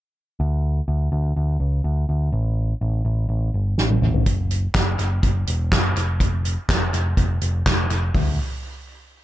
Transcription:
0.40 D2
0.88 D2
1.12 D2
1.36 D2
1.60 C#2
1.84 D2
2.09 D2
2.32 A1
2.81 A1
3.05 A1
3.29 A1
3.54 G1
3.78 A1, snare
3.90 high tom
4.02 A1, mid tom
4.14 floor tom
4.26 F#1, kick, closed hi-hat
4.51 closed hi-hat
4.75 F#1, kick, snare, clap, closed hi-hat
4.99 F#1, closed hi-hat
5.23 F#1, kick, closed hi-hat
5.47 E1, closed hi-hat
5.72 F#1, kick, snare, clap, closed hi-hat
5.96 F1, closed hi-hat
6.20 kick, closed hi-hat
6.45 closed hi-hat
6.69 F1, kick, snare, clap, closed hi-hat
6.93 F1, closed hi-hat
7.17 F1, kick, closed hi-hat
7.41 F1, closed hi-hat
7.66 F1, kick, snare, clap, closed hi-hat
7.89 F1, closed hi-hat
8.15 D2, kick, floor tom, open hi-hat

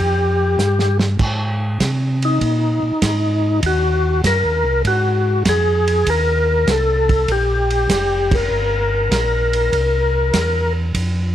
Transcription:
Already playing: G4
0.00 F2
0.58 G2, snare, hi-hat pedal
0.79 snare
0.99 snare
1.19 G#2, kick, crash
1.80 C3, kick, snare, hi-hat pedal, ride
2.22 D#4, ride
2.41 A#2, kick, ride
2.82 A#2
3.02 G#2, kick, snare, hi-hat pedal, ride
3.63 D#2 F#4, kick, ride
4.24 F#2 A#4, kick, snare, hi-hat pedal, ride
4.44 D#2
4.65 C2
4.85 G#2 F#4, kick, ride
5.45 F2 G#4, kick, snare, hi-hat pedal, ride
5.88 ride
6.07 D#2 A#4, kick, ride
6.67 C2 A4, kick, snare, hi-hat pedal, ride
7.09 kick, ride
7.28 A#1 G4, kick, ride
7.70 ride
7.89 F1, kick, snare, hi-hat pedal, ride
8.31 A#4, kick, ride
8.50 G1
9.11 A#1, kick, snare, hi-hat pedal, ride
9.53 ride
9.73 C2, kick, ride
10.33 E2, kick, snare, hi-hat pedal, ride
10.94 F2, kick, ride

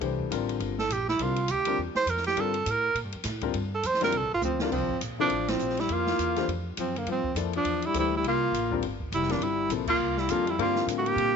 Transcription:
0.01 C2 E3 A3 D4 G4 C5, ride
0.19 kick
0.30 A1 D3 G3 C4 F4 A#4, hi-hat pedal, ride
0.49 ride
0.60 G1, ride
0.79 A4, snare
0.89 A#1 G4, hi-hat pedal, ride
1.08 E4, snare
1.19 C2 D3 G3 C4 F4 A#4, ride
1.36 ride
1.48 D2 G4, hi-hat pedal, ride
1.65 D3 G3 C4 F4 A#4, ride
1.78 E2
1.95 C5, muted upright bass stroke, snare
2.06 F2 A#4, hi-hat pedal, ride
2.17 snare
2.24 G4, snare, ride
2.36 G2 D3 G3 C4 F4 A#4, ride
2.41 A4
2.54 ride
2.66 A2, hi-hat pedal, ride
2.71 A#4
2.95 A#2, ride
3.04 G2
3.12 F2, ride
3.24 A2, snare, hi-hat pedal, ride
3.41 D3 G3 C4 F4 A#4, kick, ride
3.54 G2, ride
3.74 A4
3.83 F2 C5, hi-hat pedal, ride
3.94 snare
4.01 D3 G3 C4 F4 A#4, snare, ride
4.12 C2, ride
4.18 A4
4.22 A#1
4.33 G1 F4
4.42 D2 F3 C4, hi-hat pedal, high tom
4.59 D3 G3 A#3 C4 F4 A#4, snare
4.71 C2 F3 C4, kick, crash
4.82 A#1
4.89 G1, kick
5.01 A#1, hi-hat pedal, ride
5.19 C3 F3 A#3 D4 E4 A4
5.30 A1, ride
5.48 F3 C4, snare, ride
5.59 A#1, hi-hat pedal
5.70 snare
5.77 G3 E4, snare, ride
5.89 F2 A#3 F4, ride
6.07 snare
6.19 E2, hi-hat pedal, ride
6.36 E3 A3 D4 G4 C5, snare, ride
6.48 F2, ride
6.77 F#2 F3 C4, hi-hat pedal, ride
6.96 D3 A#3, ride
7.07 G2 F3, ride
7.11 C4
7.24 muted upright bass stroke, kick
7.35 F2 F3 A#3 E4 A4 D5, hi-hat pedal, ride
7.53 F3 D4, ride
7.65 E2, ride
7.82 E4, ride
7.87 G3
7.94 D2 E3 A3 D4 G4 C5, hi-hat pedal, ride
7.99 G3 E4
8.17 G3 E4
8.23 C2, ride
8.27 A#3 F4
8.52 A1, hi-hat pedal, ride
8.71 D3 G3 C4 F4 A#4, kick
8.82 G1, ride
9.00 kick
9.12 F1 G3 E4, hi-hat pedal, ride
9.23 snare
9.29 D3 F3 G3 C4 D4 F4 A#4, snare, ride
9.40 G1 G3 E4, ride
9.69 A#1 C3 F3 A#3 E4 A4, hi-hat pedal, ride
9.87 A#3 F4, kick, crash
9.99 C2
10.17 G3 E4, snare
10.29 F2 D3 G3 A#3 C4 F4 A4, hi-hat pedal, ride
10.47 G3 E4, ride
10.58 G2 D3 G3 A#3 C4 F4 A#4, ride
10.76 snare
10.87 A2 D3 G3 C4 F4 A#4, hi-hat pedal, ride
10.98 A3 F#4
11.06 A#3 G4, ride
11.16 A#2, ride

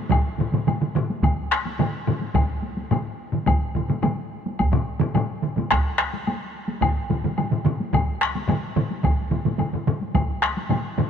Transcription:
0.10 taiko, taiko low-mid, taiko mid, taiko high, high woodblock
0.38 taiko low-mid, taiko mid, taiko high
0.52 taiko low-mid, taiko mid, taiko high
0.67 taiko low-mid, taiko mid, taiko high, high woodblock
0.81 taiko low-mid, taiko mid
0.95 taiko low-mid, taiko mid
1.10 taiko high
1.23 taiko, taiko low-mid, taiko mid, taiko high, high woodblock
1.51 taiko rim
1.65 taiko high
1.79 taiko low-mid, taiko mid, taiko high, high woodblock
2.07 taiko low-mid, taiko mid
2.21 taiko high
2.34 taiko, taiko low-mid, taiko mid, taiko high, high woodblock
2.63 taiko high
2.77 taiko high
2.91 taiko low-mid, taiko mid, taiko high, high woodblock
3.32 taiko low-mid, taiko mid
3.46 taiko, taiko low-mid, taiko mid, taiko high, high woodblock
3.75 taiko low-mid, taiko mid
3.88 taiko low-mid, taiko mid, taiko high
4.03 taiko low-mid, taiko mid, taiko high, high woodblock
4.46 taiko high
4.59 taiko, taiko high, high woodblock
4.72 taiko low-mid, taiko mid
5.00 taiko low-mid, taiko mid, taiko high
5.14 taiko low-mid, taiko mid, taiko high, high woodblock
5.43 taiko low-mid, taiko mid
5.56 taiko low-mid, taiko mid, taiko high
5.71 taiko rim, taiko, taiko high, high woodblock
5.98 taiko rim, high woodblock
6.14 taiko high
6.27 taiko high, high woodblock
6.68 taiko high
6.81 taiko, taiko low-mid, taiko mid, taiko high, high woodblock
7.10 taiko low-mid, taiko mid, taiko high
7.24 taiko low-mid, taiko mid, taiko high
7.37 taiko low-mid, taiko mid, taiko high, high woodblock
7.52 taiko low-mid, taiko mid
7.65 taiko low-mid, taiko mid
7.80 taiko high
7.93 taiko, taiko low-mid, taiko mid, taiko high, high woodblock
8.21 taiko rim
8.36 taiko high
8.48 taiko low-mid, taiko mid, taiko high, high woodblock
8.76 taiko low-mid, taiko mid
8.91 taiko high
9.03 taiko, taiko low-mid, taiko mid, taiko high, high woodblock
9.31 taiko low-mid, taiko mid, taiko high
9.45 taiko low-mid, taiko mid, taiko high
9.59 taiko low-mid, taiko mid, taiko high, high woodblock
9.73 taiko low-mid, taiko mid
9.87 taiko low-mid, taiko mid
10.01 taiko high
10.15 taiko, taiko low-mid, taiko mid, taiko high, high woodblock
10.42 taiko rim
10.57 taiko high
10.69 taiko low-mid, taiko mid, taiko high, high woodblock
10.98 taiko low-mid, taiko mid

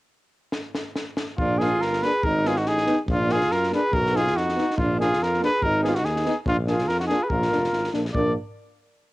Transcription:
0.52 snare
0.75 snare
0.96 snare
1.17 snare
1.38 A#1 D4 F4, kick
1.57 A#3 G#4, snare
1.62 D4 F4
1.80 G1 A#4, snare
1.85 F4
1.93 snare
2.01 A#3 D4 B4, snare
2.06 G#4
2.23 G#1 D#4 A#4, kick
2.44 B3 D#4 F4 G#4, snare
2.56 D#4 F#4, snare
2.65 A1 D#4 G#4, snare
2.78 snare
2.86 B3 D#4, snare
3.07 A#1, kick
3.11 D4 F4
3.27 A#3, snare
3.31 D4 F4 G#4
3.41 snare
3.50 F#2 F4 A#4, snare
3.63 snare
3.70 A#3 D4 G#4, snare
3.75 B4
3.92 B1 A#4, kick
3.96 F#4
4.07 snare
4.11 B3 D#4
4.16 F4 G#4, snare
4.27 snare
4.34 F2 D#4 F#4, snare
4.49 snare
4.55 B3 D#4, snare
4.70 snare
4.77 A#1 F4, kick
4.82 D4
4.98 A#3 D4 F4 G#4, snare
5.13 snare
5.20 F2 F4 A#4, snare
5.33 snare
5.39 A#3 D4, snare
5.44 G#4 B4
5.61 G#1 D#4 A#4, kick
5.82 B3 D#4 G#4, snare
5.88 F4 G#4
5.93 F4 F#4, snare
5.99 D#4
6.04 D#2 D#4 G#4, snare
6.16 snare
6.24 B3 D#4, snare
6.46 A#1 D4 F4, kick
6.67 A#3 D4 F4 G#4, snare
6.78 snare
6.88 F2 F4 A#4, snare
7.00 D#4 F#4, snare
7.07 A#3 D4 G#4, snare
7.13 F4
7.23 G#4 B4
7.29 A#1 F4 A#4, kick
7.42 snare
7.50 F1 A#3 D4, snare
7.64 snare
7.72 G#1, snare
7.84 snare
7.93 A#1 A#3 D4, snare
8.05 snare
8.13 A#1 A#3 D4 D5, kick

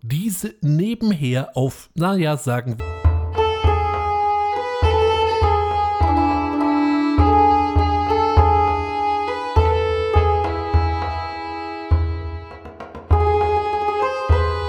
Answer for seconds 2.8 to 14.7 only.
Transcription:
Already playing: A4 B4 D5 E5
2.90 tombak ka
3.04 tombak dum
3.34 A4, tombak tek
3.50 tombak ka
3.63 G#4, tombak dum
3.94 tombak tek
4.08 tombak ka
4.23 tombak ka
4.52 B4
4.82 A4, tombak dum
4.91 A4 B4
4.99 A4
5.07 A4
5.13 A4, tombak ka
5.22 A4
5.27 A4, tombak ka
5.42 G#4, tombak dum
5.71 tombak tek
5.86 tombak ka
6.00 E4, tombak dum
6.08 D4
6.15 E4
6.31 tombak tek
6.45 tombak ka
6.53 D4
6.60 E4, tombak ka
7.18 G#4, tombak dum
7.27 A4
7.33 G#4
7.48 tombak ka
7.62 tombak ka
7.76 G#4, tombak dum
8.06 A4, tombak tek
8.22 tombak ka
8.29 A4
8.37 G#4, tombak dum
8.68 tombak tek
8.83 tombak ka
8.97 tombak ka
9.27 B4
9.56 A4, tombak dum
9.66 B4
9.71 A4
9.87 tombak ka
10.02 tombak ka
10.13 G#4, tombak dum
10.44 E4, tombak tek
10.59 tombak ka
10.74 tombak dum
10.87 tombak ka
11.02 tombak tek
11.17 tombak ka
11.32 tombak ka
11.48 tombak ka
11.91 tombak dum
12.21 tombak ka
12.35 tombak ka
12.51 tombak tek
12.65 tombak ka
12.80 tombak tek
12.95 tombak ka
13.11 G#4, tombak dum
13.20 G#4
13.27 G#4, tombak ka
13.34 G#4
13.41 G#4, tombak tek
13.48 G#4
13.56 G#4, tombak ka
13.65 G#4
13.71 G#4, tombak ka
13.82 G#4
13.86 G#4, tombak ka
14.00 C5
14.29 B4, tombak dum

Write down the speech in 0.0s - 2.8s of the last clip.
diese nebenher auf, naja, sagen